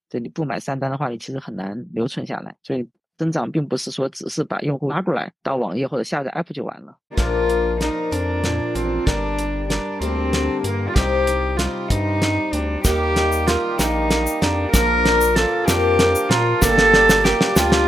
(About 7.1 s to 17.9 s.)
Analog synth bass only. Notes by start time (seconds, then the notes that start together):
7.17 A#1
8.12 F2
8.75 A1
9.07 G1
10.01 D2
10.64 G2
10.96 C2
11.90 G2
12.53 D2
12.85 D#2
13.79 A#1
14.42 F2
14.74 A#1
15.68 F2
16.30 A#2
16.62 G1
17.56 D2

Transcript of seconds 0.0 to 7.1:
对你不买三单的话，你其实很难留存下来。所以增长并不是说只是把用户拉过来到网页或者下载 app 就完了。